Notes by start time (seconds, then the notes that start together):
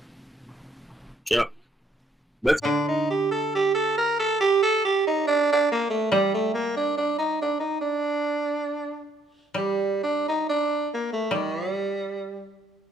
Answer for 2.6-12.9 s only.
2.63 D3 D4
2.88 D#4
3.10 G4
3.31 A4
3.55 G4
3.74 A4
3.98 A#4
4.19 A4
4.41 G4
4.63 A4
4.85 G4
5.07 D#4
5.27 D4
5.52 D4
5.72 A#3
5.90 A3
6.11 G3
6.34 A3
6.54 A#3
6.77 D4
6.97 D4
7.19 D#4
7.42 D4
7.60 D#4
7.81 D4
9.54 G3
10.03 D4
10.28 D#4
10.49 D4
10.94 A#3
11.13 A3
11.31 D#3 G3
11.73 G3